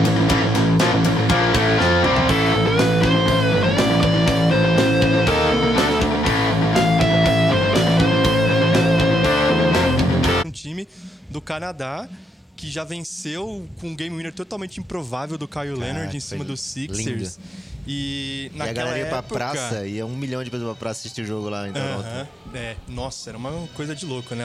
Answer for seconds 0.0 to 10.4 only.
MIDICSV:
0, 0, Header, 1, 6, 480
1, 0, Start_track
1, 0, Key_signature, 0, "minor"
1, 0, Tempo, 496689
1, 295, Time_signature, 4, 2, 24, 8
1, 10090, End_track
2, 0, Start_track
2, 0, Title_t, "Lead electric guitar"
2, 0, Program_c, 0, 29
2, 2224, Note_on_c, 0, 69, 86
2, 2554, Note_off_c, 0, 69, 0
2, 2582, Note_on_c, 0, 71, 84
2, 2912, Note_off_c, 0, 71, 0
2, 2916, Note_on_c, 0, 72, 95
2, 3321, Note_off_c, 0, 72, 0
2, 3321, Note_on_c, 0, 71, 95
2, 3485, Note_off_c, 0, 71, 0
2, 3512, Note_on_c, 0, 74, 102
2, 3856, Note_off_c, 0, 74, 0
2, 3874, Note_on_c, 0, 74, 90
2, 4329, Note_off_c, 0, 74, 0
2, 4357, Note_on_c, 0, 72, 89
2, 5100, Note_on_c, 0, 69, 76
2, 5107, Note_off_c, 0, 72, 0
2, 5779, Note_off_c, 0, 69, 0
2, 6527, Note_on_c, 0, 77, 98
2, 6762, Note_off_c, 0, 77, 0
2, 6766, Note_on_c, 0, 76, 108
2, 7258, Note_on_c, 0, 72, 77
2, 7265, Note_off_c, 0, 76, 0
2, 7475, Note_off_c, 0, 72, 0
2, 7479, Note_on_c, 0, 74, 87
2, 7710, Note_off_c, 0, 74, 0
2, 7714, Note_on_c, 0, 72, 79
2, 9608, Note_off_c, 0, 72, 0
2, 9940, Note_on_c, 0, 69, 74
2, 10090, Note_off_c, 0, 69, 0
2, 10090, End_track
3, 0, Start_track
3, 0, Title_t, "Distorted electric guitar"
3, 0, Program_c, 1, 30
3, 40, Note_on_c, 1, 45, 64
3, 42, Note_on_c, 1, 52, 72
3, 145, Note_off_c, 1, 45, 0
3, 150, Note_off_c, 1, 52, 0
3, 156, Note_on_c, 1, 45, 75
3, 162, Note_on_c, 1, 52, 77
3, 263, Note_off_c, 1, 45, 0
3, 264, Note_off_c, 1, 52, 0
3, 275, Note_on_c, 1, 45, 94
3, 276, Note_on_c, 1, 52, 105
3, 391, Note_off_c, 1, 45, 0
3, 394, Note_off_c, 1, 52, 0
3, 403, Note_on_c, 1, 45, 70
3, 406, Note_on_c, 1, 52, 76
3, 517, Note_off_c, 1, 45, 0
3, 520, Note_off_c, 1, 52, 0
3, 529, Note_on_c, 1, 45, 73
3, 532, Note_on_c, 1, 52, 70
3, 724, Note_off_c, 1, 45, 0
3, 725, Note_off_c, 1, 52, 0
3, 775, Note_on_c, 1, 46, 87
3, 778, Note_on_c, 1, 53, 105
3, 887, Note_off_c, 1, 46, 0
3, 889, Note_off_c, 1, 53, 0
3, 893, Note_on_c, 1, 52, 63
3, 898, Note_on_c, 1, 45, 68
3, 1008, Note_off_c, 1, 45, 0
3, 1013, Note_off_c, 1, 52, 0
3, 1019, Note_on_c, 1, 45, 61
3, 1026, Note_on_c, 1, 52, 74
3, 1114, Note_off_c, 1, 52, 0
3, 1117, Note_off_c, 1, 45, 0
3, 1125, Note_on_c, 1, 52, 68
3, 1129, Note_on_c, 1, 45, 63
3, 1241, Note_off_c, 1, 45, 0
3, 1242, Note_off_c, 1, 52, 0
3, 1244, Note_on_c, 1, 46, 101
3, 1246, Note_on_c, 1, 53, 106
3, 1254, Note_on_c, 1, 58, 107
3, 1474, Note_off_c, 1, 46, 0
3, 1478, Note_on_c, 1, 45, 104
3, 1479, Note_off_c, 1, 53, 0
3, 1481, Note_off_c, 1, 58, 0
3, 1483, Note_on_c, 1, 52, 95
3, 1485, Note_on_c, 1, 57, 106
3, 1716, Note_off_c, 1, 52, 0
3, 1718, Note_off_c, 1, 45, 0
3, 1720, Note_on_c, 1, 60, 100
3, 1722, Note_off_c, 1, 57, 0
3, 1722, Note_on_c, 1, 53, 92
3, 1726, Note_on_c, 1, 65, 109
3, 1959, Note_off_c, 1, 60, 0
3, 1960, Note_off_c, 1, 53, 0
3, 1962, Note_off_c, 1, 65, 0
3, 1964, Note_on_c, 1, 48, 75
3, 1967, Note_on_c, 1, 55, 81
3, 1969, Note_on_c, 1, 60, 88
3, 2201, Note_off_c, 1, 48, 0
3, 2203, Note_off_c, 1, 55, 0
3, 2203, Note_off_c, 1, 60, 0
3, 2209, Note_on_c, 1, 45, 76
3, 2212, Note_on_c, 1, 52, 93
3, 2217, Note_on_c, 1, 57, 88
3, 2432, Note_off_c, 1, 45, 0
3, 2432, Note_off_c, 1, 52, 0
3, 2440, Note_off_c, 1, 57, 0
3, 2444, Note_on_c, 1, 45, 67
3, 2444, Note_on_c, 1, 52, 76
3, 2545, Note_off_c, 1, 52, 0
3, 2551, Note_off_c, 1, 45, 0
3, 2557, Note_on_c, 1, 52, 75
3, 2563, Note_on_c, 1, 45, 65
3, 2669, Note_off_c, 1, 45, 0
3, 2676, Note_off_c, 1, 52, 0
3, 2681, Note_on_c, 1, 45, 66
3, 2688, Note_on_c, 1, 52, 75
3, 2902, Note_off_c, 1, 45, 0
3, 2903, Note_off_c, 1, 52, 0
3, 2915, Note_on_c, 1, 52, 65
3, 2918, Note_on_c, 1, 45, 52
3, 3025, Note_off_c, 1, 52, 0
3, 3027, Note_off_c, 1, 45, 0
3, 3036, Note_on_c, 1, 52, 79
3, 3039, Note_on_c, 1, 45, 55
3, 3136, Note_off_c, 1, 45, 0
3, 3144, Note_off_c, 1, 52, 0
3, 3148, Note_on_c, 1, 45, 77
3, 3156, Note_on_c, 1, 52, 80
3, 3376, Note_off_c, 1, 45, 0
3, 3380, Note_off_c, 1, 52, 0
3, 3398, Note_on_c, 1, 52, 76
3, 3400, Note_on_c, 1, 45, 61
3, 3507, Note_off_c, 1, 52, 0
3, 3517, Note_off_c, 1, 45, 0
3, 3518, Note_on_c, 1, 52, 73
3, 3528, Note_on_c, 1, 45, 60
3, 3628, Note_off_c, 1, 45, 0
3, 3631, Note_off_c, 1, 52, 0
3, 3640, Note_on_c, 1, 45, 74
3, 3642, Note_on_c, 1, 52, 81
3, 3756, Note_off_c, 1, 45, 0
3, 3756, Note_off_c, 1, 52, 0
3, 3767, Note_on_c, 1, 45, 62
3, 3768, Note_on_c, 1, 52, 82
3, 3876, Note_off_c, 1, 45, 0
3, 3878, Note_off_c, 1, 52, 0
3, 3888, Note_on_c, 1, 45, 57
3, 3890, Note_on_c, 1, 52, 74
3, 3991, Note_off_c, 1, 52, 0
3, 3994, Note_off_c, 1, 45, 0
3, 4003, Note_on_c, 1, 52, 78
3, 4005, Note_on_c, 1, 45, 59
3, 4106, Note_off_c, 1, 45, 0
3, 4111, Note_off_c, 1, 52, 0
3, 4118, Note_on_c, 1, 45, 72
3, 4123, Note_on_c, 1, 52, 78
3, 4341, Note_off_c, 1, 45, 0
3, 4344, Note_off_c, 1, 52, 0
3, 4353, Note_on_c, 1, 52, 77
3, 4356, Note_on_c, 1, 45, 62
3, 4476, Note_off_c, 1, 52, 0
3, 4481, Note_off_c, 1, 45, 0
3, 4488, Note_on_c, 1, 52, 76
3, 4493, Note_on_c, 1, 45, 59
3, 4595, Note_off_c, 1, 45, 0
3, 4602, Note_off_c, 1, 52, 0
3, 4607, Note_on_c, 1, 45, 69
3, 4614, Note_on_c, 1, 52, 73
3, 4826, Note_off_c, 1, 45, 0
3, 4829, Note_off_c, 1, 52, 0
3, 4843, Note_on_c, 1, 45, 61
3, 4843, Note_on_c, 1, 52, 78
3, 4952, Note_off_c, 1, 52, 0
3, 4955, Note_off_c, 1, 45, 0
3, 4964, Note_on_c, 1, 52, 68
3, 4967, Note_on_c, 1, 45, 65
3, 5078, Note_off_c, 1, 45, 0
3, 5082, Note_on_c, 1, 51, 93
3, 5086, Note_off_c, 1, 52, 0
3, 5090, Note_on_c, 1, 58, 92
3, 5090, Note_on_c, 1, 63, 93
3, 5305, Note_off_c, 1, 58, 0
3, 5308, Note_off_c, 1, 51, 0
3, 5316, Note_on_c, 1, 58, 91
3, 5318, Note_off_c, 1, 63, 0
3, 5320, Note_on_c, 1, 51, 67
3, 5426, Note_off_c, 1, 58, 0
3, 5430, Note_off_c, 1, 51, 0
3, 5437, Note_on_c, 1, 58, 69
3, 5441, Note_on_c, 1, 51, 58
3, 5547, Note_off_c, 1, 51, 0
3, 5551, Note_on_c, 1, 50, 92
3, 5555, Note_off_c, 1, 58, 0
3, 5559, Note_on_c, 1, 57, 91
3, 5565, Note_on_c, 1, 62, 84
3, 5662, Note_off_c, 1, 57, 0
3, 5666, Note_off_c, 1, 50, 0
3, 5674, Note_on_c, 1, 57, 81
3, 5675, Note_off_c, 1, 62, 0
3, 5677, Note_on_c, 1, 50, 65
3, 5783, Note_off_c, 1, 57, 0
3, 5786, Note_off_c, 1, 50, 0
3, 5795, Note_on_c, 1, 57, 62
3, 5797, Note_on_c, 1, 50, 63
3, 5893, Note_off_c, 1, 57, 0
3, 5897, Note_off_c, 1, 50, 0
3, 5904, Note_on_c, 1, 57, 79
3, 5909, Note_on_c, 1, 50, 70
3, 6019, Note_off_c, 1, 50, 0
3, 6022, Note_off_c, 1, 57, 0
3, 6023, Note_on_c, 1, 45, 87
3, 6026, Note_on_c, 1, 52, 89
3, 6033, Note_on_c, 1, 57, 84
3, 6261, Note_off_c, 1, 52, 0
3, 6264, Note_off_c, 1, 45, 0
3, 6269, Note_off_c, 1, 57, 0
3, 6272, Note_on_c, 1, 52, 69
3, 6276, Note_on_c, 1, 45, 56
3, 6381, Note_off_c, 1, 52, 0
3, 6384, Note_off_c, 1, 45, 0
3, 6392, Note_on_c, 1, 52, 83
3, 6396, Note_on_c, 1, 45, 68
3, 6491, Note_off_c, 1, 45, 0
3, 6501, Note_off_c, 1, 52, 0
3, 6502, Note_on_c, 1, 45, 79
3, 6513, Note_on_c, 1, 52, 83
3, 6734, Note_off_c, 1, 45, 0
3, 6736, Note_off_c, 1, 52, 0
3, 6747, Note_on_c, 1, 52, 70
3, 6753, Note_on_c, 1, 45, 56
3, 6853, Note_off_c, 1, 52, 0
3, 6855, Note_off_c, 1, 45, 0
3, 6864, Note_on_c, 1, 52, 77
3, 6867, Note_on_c, 1, 45, 62
3, 6986, Note_off_c, 1, 52, 0
3, 6987, Note_off_c, 1, 45, 0
3, 6997, Note_on_c, 1, 52, 83
3, 6999, Note_on_c, 1, 45, 70
3, 7215, Note_off_c, 1, 52, 0
3, 7223, Note_off_c, 1, 45, 0
3, 7227, Note_on_c, 1, 52, 86
3, 7235, Note_on_c, 1, 45, 60
3, 7343, Note_off_c, 1, 52, 0
3, 7352, Note_off_c, 1, 45, 0
3, 7355, Note_on_c, 1, 52, 68
3, 7363, Note_on_c, 1, 45, 58
3, 7474, Note_off_c, 1, 45, 0
3, 7474, Note_off_c, 1, 52, 0
3, 7485, Note_on_c, 1, 45, 78
3, 7486, Note_on_c, 1, 52, 84
3, 7592, Note_off_c, 1, 52, 0
3, 7596, Note_off_c, 1, 45, 0
3, 7604, Note_on_c, 1, 52, 88
3, 7608, Note_on_c, 1, 45, 67
3, 7714, Note_off_c, 1, 52, 0
3, 7718, Note_off_c, 1, 45, 0
3, 7725, Note_on_c, 1, 52, 68
3, 7729, Note_on_c, 1, 45, 60
3, 7828, Note_off_c, 1, 52, 0
3, 7834, Note_off_c, 1, 45, 0
3, 7840, Note_on_c, 1, 52, 80
3, 7846, Note_on_c, 1, 45, 65
3, 7944, Note_off_c, 1, 45, 0
3, 7950, Note_off_c, 1, 52, 0
3, 7956, Note_on_c, 1, 45, 79
3, 7961, Note_on_c, 1, 52, 76
3, 8180, Note_off_c, 1, 52, 0
3, 8182, Note_off_c, 1, 45, 0
3, 8191, Note_on_c, 1, 52, 71
3, 8194, Note_on_c, 1, 45, 60
3, 8306, Note_off_c, 1, 52, 0
3, 8309, Note_off_c, 1, 45, 0
3, 8318, Note_on_c, 1, 52, 83
3, 8321, Note_on_c, 1, 45, 64
3, 8422, Note_off_c, 1, 45, 0
3, 8429, Note_off_c, 1, 52, 0
3, 8434, Note_on_c, 1, 45, 67
3, 8440, Note_on_c, 1, 52, 78
3, 8661, Note_off_c, 1, 45, 0
3, 8665, Note_off_c, 1, 52, 0
3, 8680, Note_on_c, 1, 52, 66
3, 8683, Note_on_c, 1, 45, 58
3, 8793, Note_off_c, 1, 52, 0
3, 8798, Note_off_c, 1, 45, 0
3, 8804, Note_on_c, 1, 52, 68
3, 8809, Note_on_c, 1, 45, 60
3, 8920, Note_off_c, 1, 45, 0
3, 8924, Note_on_c, 1, 50, 94
3, 8929, Note_off_c, 1, 52, 0
3, 8933, Note_on_c, 1, 57, 90
3, 8939, Note_on_c, 1, 62, 96
3, 9153, Note_off_c, 1, 57, 0
3, 9156, Note_off_c, 1, 50, 0
3, 9164, Note_off_c, 1, 62, 0
3, 9165, Note_on_c, 1, 57, 79
3, 9173, Note_on_c, 1, 50, 69
3, 9261, Note_off_c, 1, 57, 0
3, 9265, Note_off_c, 1, 50, 0
3, 9273, Note_on_c, 1, 57, 74
3, 9276, Note_on_c, 1, 50, 57
3, 9393, Note_on_c, 1, 41, 88
3, 9394, Note_off_c, 1, 50, 0
3, 9398, Note_off_c, 1, 57, 0
3, 9398, Note_on_c, 1, 48, 88
3, 9402, Note_on_c, 1, 53, 89
3, 9509, Note_off_c, 1, 48, 0
3, 9511, Note_off_c, 1, 41, 0
3, 9516, Note_off_c, 1, 53, 0
3, 9521, Note_on_c, 1, 48, 82
3, 9524, Note_on_c, 1, 41, 68
3, 9628, Note_off_c, 1, 41, 0
3, 9628, Note_off_c, 1, 48, 0
3, 9640, Note_on_c, 1, 41, 55
3, 9640, Note_on_c, 1, 48, 73
3, 9737, Note_off_c, 1, 48, 0
3, 9746, Note_off_c, 1, 41, 0
3, 9749, Note_on_c, 1, 48, 91
3, 9758, Note_on_c, 1, 41, 69
3, 9871, Note_off_c, 1, 41, 0
3, 9871, Note_off_c, 1, 48, 0
3, 9882, Note_on_c, 1, 48, 90
3, 9883, Note_on_c, 1, 41, 94
3, 9891, Note_on_c, 1, 53, 100
3, 10090, Note_off_c, 1, 41, 0
3, 10090, Note_off_c, 1, 48, 0
3, 10090, Note_off_c, 1, 53, 0
3, 10090, End_track
4, 0, Start_track
4, 0, Title_t, "Distorted electric guitar"
4, 0, Program_c, 2, 30
4, 196, Note_on_c, 2, 45, 67
4, 291, Note_off_c, 2, 45, 0
4, 6545, Note_on_c, 2, 45, 66
4, 6756, Note_off_c, 2, 45, 0
4, 10090, End_track
5, 0, Start_track
5, 0, Title_t, "Picked electric bass"
5, 0, Program_c, 3, 34
5, 67, Note_on_c, 3, 33, 88
5, 173, Note_off_c, 3, 33, 0
5, 191, Note_on_c, 3, 33, 75
5, 283, Note_off_c, 3, 33, 0
5, 289, Note_on_c, 3, 33, 96
5, 403, Note_off_c, 3, 33, 0
5, 424, Note_on_c, 3, 33, 86
5, 531, Note_off_c, 3, 33, 0
5, 540, Note_on_c, 3, 33, 81
5, 760, Note_off_c, 3, 33, 0
5, 776, Note_on_c, 3, 34, 95
5, 887, Note_off_c, 3, 34, 0
5, 898, Note_on_c, 3, 33, 89
5, 1007, Note_off_c, 3, 33, 0
5, 1020, Note_on_c, 3, 33, 76
5, 1129, Note_off_c, 3, 33, 0
5, 1134, Note_on_c, 3, 33, 83
5, 1245, Note_off_c, 3, 33, 0
5, 1254, Note_on_c, 3, 34, 95
5, 1477, Note_off_c, 3, 34, 0
5, 1488, Note_on_c, 3, 33, 97
5, 1713, Note_off_c, 3, 33, 0
5, 1743, Note_on_c, 3, 41, 87
5, 1961, Note_off_c, 3, 41, 0
5, 1979, Note_on_c, 3, 36, 92
5, 2199, Note_off_c, 3, 36, 0
5, 2218, Note_on_c, 3, 33, 87
5, 2443, Note_off_c, 3, 33, 0
5, 2461, Note_on_c, 3, 33, 88
5, 2684, Note_off_c, 3, 33, 0
5, 2697, Note_on_c, 3, 33, 83
5, 3150, Note_off_c, 3, 33, 0
5, 3174, Note_on_c, 3, 33, 82
5, 3400, Note_off_c, 3, 33, 0
5, 3408, Note_on_c, 3, 31, 87
5, 3638, Note_off_c, 3, 31, 0
5, 3651, Note_on_c, 3, 33, 85
5, 3879, Note_off_c, 3, 33, 0
5, 3892, Note_on_c, 3, 33, 78
5, 4120, Note_off_c, 3, 33, 0
5, 4127, Note_on_c, 3, 33, 92
5, 4357, Note_off_c, 3, 33, 0
5, 4371, Note_on_c, 3, 33, 86
5, 4599, Note_off_c, 3, 33, 0
5, 4611, Note_on_c, 3, 33, 77
5, 5067, Note_off_c, 3, 33, 0
5, 5092, Note_on_c, 3, 39, 85
5, 5320, Note_off_c, 3, 39, 0
5, 5330, Note_on_c, 3, 36, 88
5, 5559, Note_off_c, 3, 36, 0
5, 5572, Note_on_c, 3, 38, 78
5, 5800, Note_off_c, 3, 38, 0
5, 5810, Note_on_c, 3, 38, 84
5, 6040, Note_off_c, 3, 38, 0
5, 6055, Note_on_c, 3, 33, 86
5, 6282, Note_off_c, 3, 33, 0
5, 6303, Note_on_c, 3, 33, 81
5, 6527, Note_off_c, 3, 33, 0
5, 6548, Note_on_c, 3, 33, 91
5, 6997, Note_off_c, 3, 33, 0
5, 7012, Note_on_c, 3, 33, 81
5, 7241, Note_off_c, 3, 33, 0
5, 7265, Note_on_c, 3, 31, 89
5, 7481, Note_off_c, 3, 31, 0
5, 7487, Note_on_c, 3, 33, 75
5, 7719, Note_off_c, 3, 33, 0
5, 7726, Note_on_c, 3, 33, 79
5, 7958, Note_off_c, 3, 33, 0
5, 7972, Note_on_c, 3, 33, 93
5, 8201, Note_off_c, 3, 33, 0
5, 8211, Note_on_c, 3, 33, 80
5, 8436, Note_off_c, 3, 33, 0
5, 8442, Note_on_c, 3, 33, 83
5, 8904, Note_off_c, 3, 33, 0
5, 8934, Note_on_c, 3, 38, 80
5, 9163, Note_off_c, 3, 38, 0
5, 9175, Note_on_c, 3, 40, 80
5, 9404, Note_off_c, 3, 40, 0
5, 9422, Note_on_c, 3, 29, 79
5, 9648, Note_off_c, 3, 29, 0
5, 9657, Note_on_c, 3, 29, 82
5, 9885, Note_off_c, 3, 29, 0
5, 9898, Note_on_c, 3, 29, 94
5, 10090, Note_off_c, 3, 29, 0
5, 10090, End_track
6, 0, Start_track
6, 0, Title_t, "Drums"
6, 48, Note_on_c, 9, 51, 85
6, 144, Note_off_c, 9, 51, 0
6, 283, Note_on_c, 9, 51, 100
6, 289, Note_on_c, 9, 36, 102
6, 380, Note_off_c, 9, 51, 0
6, 386, Note_off_c, 9, 36, 0
6, 529, Note_on_c, 9, 51, 76
6, 534, Note_on_c, 9, 38, 35
6, 626, Note_off_c, 9, 51, 0
6, 631, Note_off_c, 9, 38, 0
6, 767, Note_on_c, 9, 51, 95
6, 771, Note_on_c, 9, 38, 101
6, 863, Note_off_c, 9, 51, 0
6, 868, Note_off_c, 9, 38, 0
6, 1008, Note_on_c, 9, 51, 79
6, 1105, Note_off_c, 9, 51, 0
6, 1250, Note_on_c, 9, 51, 87
6, 1254, Note_on_c, 9, 36, 100
6, 1346, Note_off_c, 9, 51, 0
6, 1351, Note_off_c, 9, 36, 0
6, 1493, Note_on_c, 9, 36, 118
6, 1493, Note_on_c, 9, 51, 78
6, 1589, Note_off_c, 9, 51, 0
6, 1590, Note_off_c, 9, 36, 0
6, 1742, Note_on_c, 9, 38, 62
6, 1839, Note_off_c, 9, 38, 0
6, 1974, Note_on_c, 9, 45, 95
6, 2071, Note_off_c, 9, 45, 0
6, 2091, Note_on_c, 9, 43, 92
6, 2188, Note_off_c, 9, 43, 0
6, 2211, Note_on_c, 9, 46, 56
6, 2215, Note_on_c, 9, 36, 104
6, 2308, Note_off_c, 9, 46, 0
6, 2311, Note_off_c, 9, 36, 0
6, 2694, Note_on_c, 9, 46, 52
6, 2699, Note_on_c, 9, 38, 107
6, 2791, Note_off_c, 9, 46, 0
6, 2795, Note_off_c, 9, 38, 0
6, 2932, Note_on_c, 9, 36, 81
6, 2939, Note_on_c, 9, 38, 32
6, 3029, Note_off_c, 9, 36, 0
6, 3035, Note_off_c, 9, 38, 0
6, 3171, Note_on_c, 9, 36, 81
6, 3171, Note_on_c, 9, 46, 53
6, 3267, Note_off_c, 9, 46, 0
6, 3268, Note_off_c, 9, 36, 0
6, 3653, Note_on_c, 9, 46, 59
6, 3657, Note_on_c, 9, 38, 103
6, 3749, Note_off_c, 9, 46, 0
6, 3754, Note_off_c, 9, 38, 0
6, 3893, Note_on_c, 9, 36, 86
6, 3990, Note_off_c, 9, 36, 0
6, 4133, Note_on_c, 9, 36, 106
6, 4138, Note_on_c, 9, 46, 56
6, 4229, Note_off_c, 9, 36, 0
6, 4234, Note_off_c, 9, 46, 0
6, 4616, Note_on_c, 9, 46, 51
6, 4621, Note_on_c, 9, 38, 106
6, 4713, Note_off_c, 9, 46, 0
6, 4718, Note_off_c, 9, 38, 0
6, 4853, Note_on_c, 9, 36, 78
6, 4950, Note_off_c, 9, 36, 0
6, 5093, Note_on_c, 9, 36, 83
6, 5098, Note_on_c, 9, 46, 48
6, 5189, Note_off_c, 9, 36, 0
6, 5195, Note_off_c, 9, 46, 0
6, 5581, Note_on_c, 9, 46, 53
6, 5586, Note_on_c, 9, 38, 113
6, 5678, Note_off_c, 9, 46, 0
6, 5683, Note_off_c, 9, 38, 0
6, 5705, Note_on_c, 9, 38, 32
6, 5801, Note_off_c, 9, 38, 0
6, 5814, Note_on_c, 9, 36, 86
6, 5910, Note_off_c, 9, 36, 0
6, 6054, Note_on_c, 9, 36, 99
6, 6054, Note_on_c, 9, 46, 53
6, 6150, Note_off_c, 9, 36, 0
6, 6150, Note_off_c, 9, 46, 0
6, 6529, Note_on_c, 9, 46, 53
6, 6534, Note_on_c, 9, 38, 102
6, 6626, Note_off_c, 9, 46, 0
6, 6631, Note_off_c, 9, 38, 0
6, 6775, Note_on_c, 9, 36, 88
6, 6785, Note_on_c, 9, 38, 34
6, 6871, Note_off_c, 9, 36, 0
6, 6882, Note_off_c, 9, 38, 0
6, 7013, Note_on_c, 9, 36, 87
6, 7018, Note_on_c, 9, 46, 48
6, 7110, Note_off_c, 9, 36, 0
6, 7114, Note_off_c, 9, 46, 0
6, 7491, Note_on_c, 9, 46, 56
6, 7496, Note_on_c, 9, 38, 110
6, 7588, Note_off_c, 9, 46, 0
6, 7593, Note_off_c, 9, 38, 0
6, 7617, Note_on_c, 9, 38, 34
6, 7714, Note_off_c, 9, 38, 0
6, 7730, Note_on_c, 9, 36, 87
6, 7826, Note_off_c, 9, 36, 0
6, 7964, Note_on_c, 9, 46, 53
6, 7969, Note_on_c, 9, 36, 101
6, 8060, Note_off_c, 9, 46, 0
6, 8066, Note_off_c, 9, 36, 0
6, 8448, Note_on_c, 9, 46, 54
6, 8453, Note_on_c, 9, 38, 98
6, 8545, Note_off_c, 9, 46, 0
6, 8550, Note_off_c, 9, 38, 0
6, 8695, Note_on_c, 9, 36, 85
6, 8791, Note_off_c, 9, 36, 0
6, 8934, Note_on_c, 9, 46, 53
6, 8935, Note_on_c, 9, 36, 71
6, 9031, Note_off_c, 9, 36, 0
6, 9031, Note_off_c, 9, 46, 0
6, 9414, Note_on_c, 9, 46, 53
6, 9419, Note_on_c, 9, 38, 107
6, 9511, Note_off_c, 9, 46, 0
6, 9516, Note_off_c, 9, 38, 0
6, 9657, Note_on_c, 9, 36, 81
6, 9753, Note_off_c, 9, 36, 0
6, 9897, Note_on_c, 9, 36, 109
6, 9899, Note_on_c, 9, 46, 50
6, 9993, Note_off_c, 9, 36, 0
6, 9995, Note_off_c, 9, 46, 0
6, 10090, End_track
0, 0, End_of_file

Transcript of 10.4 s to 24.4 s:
um time do Canadá que já venceu com um game winner totalmente improvável do Kyle Leonard em cima dos Sixers. Lindo. E e a galera ia época... pra praça, ia um milhão de pessoas pra praça assistir o jogo lá em Toronto. Uh -huh. É, nossa, era uma coisa de louco, né?